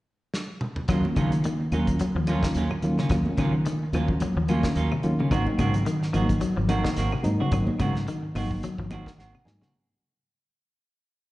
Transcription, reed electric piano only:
0.88 1.37 F#3 medium
0.88 1.37 A#3 medium
0.88 1.37 C#4 medium
0.88 1.37 F4 medium
1.72 2.04 F#3 medium
1.72 2.04 A#3 medium
1.72 2.04 C#4 medium
1.72 2.04 F4 medium
2.27 2.59 F#3 medium
2.27 2.59 A#3 medium
2.27 2.59 C#4 medium
2.27 2.59 F4 medium
2.83 3.00 F#3 medium
2.83 3.00 A#3 medium
2.83 3.00 C#4 medium
2.83 3.00 F4 medium
3.11 3.59 F#3 medium
3.11 3.59 A#3 medium
3.11 3.59 C#4 medium
3.11 3.59 F4 medium
3.94 4.25 F#3 medium
3.94 4.25 A#3 medium
3.94 4.25 C#4 medium
3.94 4.25 F4 medium
4.48 4.80 F#3 medium
4.48 4.80 A#3 medium
4.48 4.80 C#4 medium
4.48 4.80 F4 medium
5.03 5.20 F#3 medium
5.03 5.21 A#3 medium
5.03 5.21 C#4 medium
5.03 5.21 F4 medium
5.31 5.79 F#3 medium
5.31 5.79 A#3 medium
5.31 5.79 C4 medium
5.31 5.79 D#4 medium
6.14 6.46 F#3 medium
6.14 6.46 A#3 medium
6.14 6.46 C4 medium
6.14 6.46 D#4 medium
6.69 7.01 F#3 medium
6.69 7.01 A#3 medium
6.69 7.01 C4 medium
6.69 7.01 D#4 medium
7.23 7.41 F#3 medium
7.23 7.41 A#3 medium
7.23 7.41 C4 medium
7.23 7.41 D#4 medium
7.52 8.01 F#3 medium
7.52 8.00 A#3 medium
7.52 8.00 C4 medium
7.52 8.00 D#4 medium
8.35 8.67 F#3 medium
8.35 8.67 A#3 medium
8.35 8.67 C4 medium
8.35 8.67 D#4 medium
8.90 9.22 F#3 medium
8.90 9.23 A#3 medium
8.90 9.22 C4 medium
8.90 9.23 D#4 medium
9.18 9.44 F#5 medium
9.45 9.63 F#3 medium
9.45 9.63 A#3 medium
9.45 9.63 C4 medium
9.45 9.63 D#4 medium
9.45 9.72 G#5 medium

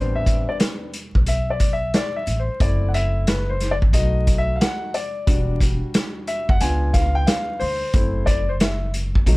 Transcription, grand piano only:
0.00 0.89 G3 medium
0.00 0.90 B3 soft
0.00 0.90 C4 soft
0.00 0.90 D4 medium
0.00 0.14 C5 medium
0.15 0.50 E5 medium
0.49 0.56 D5 medium
1.28 1.51 E5 medium
1.50 1.73 D5 medium
1.73 1.95 E5 medium
1.95 2.15 D5 medium
2.16 2.39 E5 medium
2.39 2.60 C5 medium
2.60 3.56 A3 soft
2.60 3.57 C4 soft
2.60 3.57 E4 medium
2.60 2.90 D5 medium
2.88 2.94 F#5 medium
2.94 3.28 E5 loud
3.28 3.50 B4 medium
3.49 3.70 C5 medium
3.71 3.76 D5 medium
3.93 4.90 A3 medium
3.93 4.90 D#4 soft
3.93 4.90 F#4 medium
3.93 4.40 D#5 loud
4.38 4.56 E5 loud
4.56 4.61 F5 medium
4.61 4.95 F#5 loud
4.94 5.57 D5 medium
5.26 6.56 G3 soft
5.26 6.57 D4 soft
5.26 6.57 F#4 medium
6.28 6.50 E5 medium
6.49 6.61 F#5 loud
6.61 7.57 B3 medium
6.61 7.57 D4 soft
6.61 7.57 F4 medium
6.61 6.92 G#5 loud
6.93 7.14 F5 loud
7.15 7.27 G5 loud
7.27 7.61 F5 medium
7.59 8.29 C5 loud
7.94 8.42 A3 medium
7.94 8.43 C4 soft
7.94 8.43 E4 medium
8.26 8.49 D5 medium
8.49 8.54 C5 medium
8.61 8.92 E5 medium
9.27 9.37 F#3 medium
9.27 9.37 A3 medium
9.27 9.37 D#4 medium

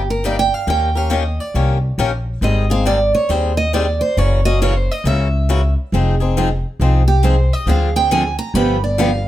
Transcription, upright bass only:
0.00 0.50 G1 medium
0.67 1.37 D#2 medium
1.54 1.92 C2 medium
1.98 2.35 A#1 medium
2.41 3.12 G#1 medium
3.29 4.00 D#2 medium
4.17 4.87 F#1 medium
5.04 5.74 C#2 medium
5.92 6.62 F1 medium
6.79 7.49 C2 medium
7.66 8.36 D2 medium
8.54 9.24 G1 medium

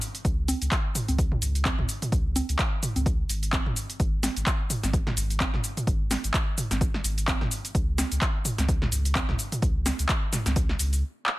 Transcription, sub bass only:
0.25 0.54 C#2 loud
0.62 0.68 C#2 medium
1.09 1.36 C#2 medium
1.42 1.71 C#2 loud
1.79 1.85 C#2 medium
2.12 2.42 C#2 loud
2.49 2.56 C#2 medium
2.96 3.24 C#2 medium
3.29 3.59 G#1 loud
3.66 3.73 G#1 loud
4.00 4.29 G#1 loud
4.36 4.43 G#1 medium
4.84 5.11 G#1 medium
5.17 5.46 G#1 loud
5.54 5.60 G#1 medium
5.87 6.17 G#1 loud
6.24 6.31 G#1 medium
6.71 6.99 G#1 medium
7.04 7.34 G#1 loud
7.41 7.48 G#1 loud
7.75 8.04 C#2 loud
8.12 8.18 C#2 medium
8.58 8.86 C#2 medium
8.92 9.21 C#2 loud
9.29 9.35 C#2 medium
9.62 9.92 C#2 loud
9.99 10.06 C#2 medium
10.46 10.74 C#2 medium
10.79 11.03 C#2 loud

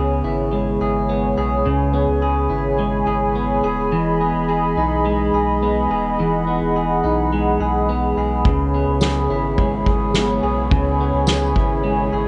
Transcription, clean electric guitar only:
0.00 1.64 C#3 medium
0.00 1.09 B3 medium
0.00 0.81 G#4 medium
0.24 2.49 E4 medium
0.53 2.78 G#3 medium
0.81 1.37 G#4 medium
1.09 1.93 B3 medium
1.37 2.22 G#4 medium
1.65 3.92 C#3 medium
1.93 3.35 B3 medium
2.22 3.07 G#4 medium
2.50 4.77 E4 medium
2.79 5.05 G#3 medium
3.07 3.64 G#4 medium
3.35 4.21 B3 medium
3.64 4.48 G#4 medium
3.92 6.19 E3 medium
4.21 5.62 B3 medium
4.49 5.34 G#4 medium
4.77 7.02 D#4 medium
5.06 7.32 G#3 medium
5.34 5.91 G#4 medium
5.63 6.47 B3 medium
5.91 6.76 G#4 medium
6.19 8.46 E3 medium
6.47 7.89 B3 medium
6.76 7.60 G#4 medium
7.04 8.51 D#4 medium
7.32 9.59 G#3 medium
7.60 8.17 G#4 medium
7.89 8.74 B3 medium
8.18 9.02 G#4 medium
8.46 10.70 C#3 medium
8.75 10.15 B3 medium
9.02 9.86 G#4 medium
9.30 11.55 E4 medium
9.59 11.83 G#3 medium
9.87 10.43 G#4 medium
10.15 11.00 B3 medium
10.43 11.27 G#4 medium
10.71 12.28 C#3 medium
11.00 12.28 B3 medium
11.28 12.13 G#4 medium
11.56 12.28 E4 medium
11.84 12.28 G#3 medium
12.13 12.28 G#4 medium

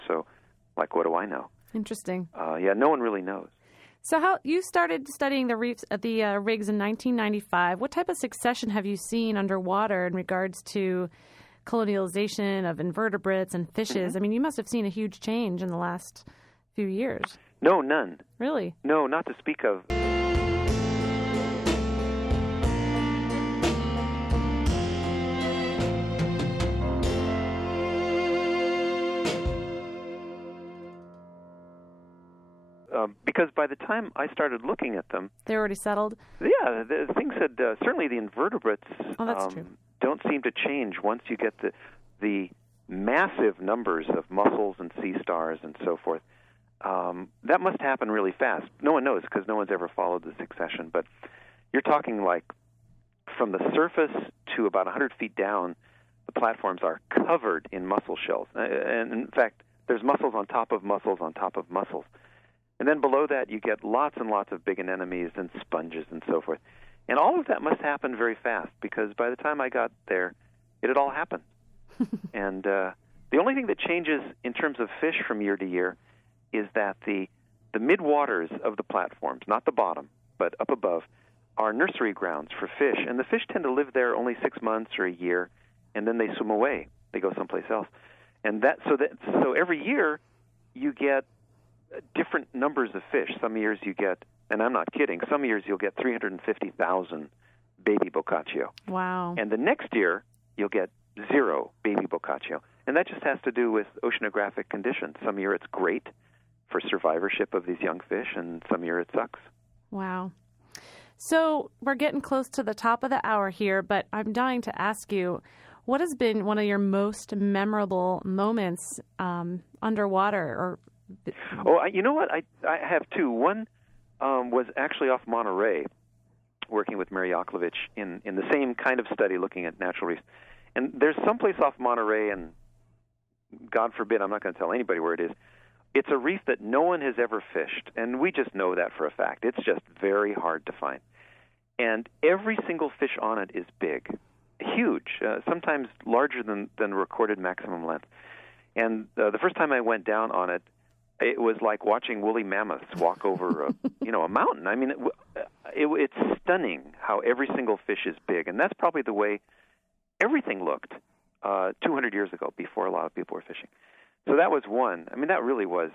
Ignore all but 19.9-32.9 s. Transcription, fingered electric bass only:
19.90 20.31 C2 medium
20.35 20.65 E1 medium
20.67 21.61 A1 loud
21.66 22.27 C2 medium
22.31 22.62 F1 medium
22.63 23.59 A#1 loud
23.62 24.27 D2 medium
24.31 24.65 C2 medium
24.67 25.75 F1 loud
25.78 26.56 A1 loud
26.60 27.00 C2 medium
27.03 30.83 F1 loud

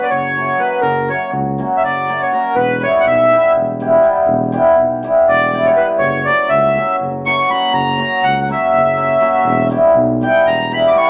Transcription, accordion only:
0.03 0.10 D5 medium
0.10 0.60 C#5 medium
0.60 0.81 B4 medium
0.82 1.09 A#4 medium
1.10 1.31 C#5 medium
1.77 1.83 E5 medium
1.84 2.22 D5 medium
2.21 2.32 C#5 medium
2.32 2.56 A#4 medium
2.56 2.82 B4 medium
2.83 3.00 C#5 loud
3.00 3.06 F#5 medium
3.07 3.53 E5 medium
5.29 5.66 D5 medium
5.65 5.70 C#5 medium
5.76 5.87 B4 medium
5.98 6.26 C#5 medium
6.25 6.50 D5 medium
6.49 6.96 E5 medium
7.26 7.50 C#6 loud
7.50 7.73 B5 medium
7.74 8.24 A#5 loud
8.24 8.40 F#5 medium
8.42 8.49 F#5 medium
8.51 9.68 E5 medium
10.23 10.47 G5 medium
10.47 10.72 A#5 medium
10.73 10.90 B5 loud
10.88 10.94 D6 medium
10.97 11.07 C#6 loud

